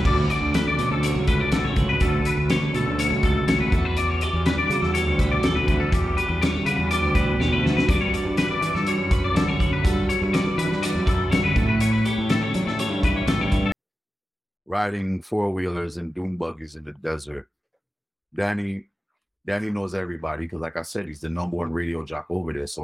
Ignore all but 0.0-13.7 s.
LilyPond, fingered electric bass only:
\new Staff \with { instrumentName = "Fingered electric bass" } { \clef bass \time 4/4 \key d \major \tempo 4 = 122 d,8 r16 d,8 r16 b,16 d,8 cis,8. d,16 cis,8. | d,8 r16 d,8 r16 b,16 d,8 cis,8. d,16 cis,16 e,8~ | e,8. e,8 r16 cis16 e,8 d,8. e,16 d,8. | e,8 r16 e,8 r16 cis16 e,8 d,8. e,16 d,8. |
g,8 r16 g,8 r16 e16 g,8 fis,8. g,16 fis,8. | g,8 r16 g,8 r16 e16 g,8 fis,8. g,16 fis,16 a,8~ | a,8. a,8 r16 fis16 a,8 g,8. a,16 g,8. | }